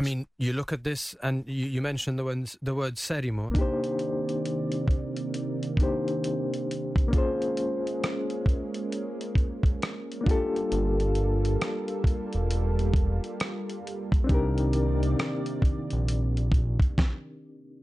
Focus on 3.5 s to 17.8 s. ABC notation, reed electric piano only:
X:1
M:4/4
L:1/8
Q:"Swing 16ths" 1/4=67
K:Cdor
V:1 name="Reed electric piano"
[B,DEGc]4- [B,DEGc] [B,DEGc]3 | [B,_DF_Ac]6- [B,DFAc] [B,=DFG=A]- | [B,DFGA]6- [B,DFGA] z | [CDEGB]8 |]